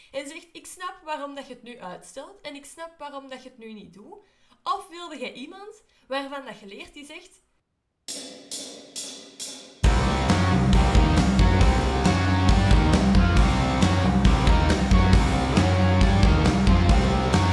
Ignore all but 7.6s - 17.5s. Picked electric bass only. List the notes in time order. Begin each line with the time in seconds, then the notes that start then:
9.84 C2
10.29 F#2
10.52 C2
10.73 C2
10.95 D#2
11.18 C2
11.39 F#2
11.61 C2
12.06 F#2
12.49 G2
12.71 D#2
12.92 C2
13.15 F2
13.36 C2
13.80 F#2
14.03 C2
14.25 C2
14.47 D#2
14.71 C2
14.92 F#2
15.12 C2
15.57 F#2
16.02 G2
16.23 D#2
16.46 C2
16.67 F2
16.89 C2
17.33 F#2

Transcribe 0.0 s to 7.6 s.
en zegt: Ik snap waarom dat je het nu uitstelt en ik snap waarom dat je het nu niet doet? Of wilde jij iemand waarvan dat je leert die zegt: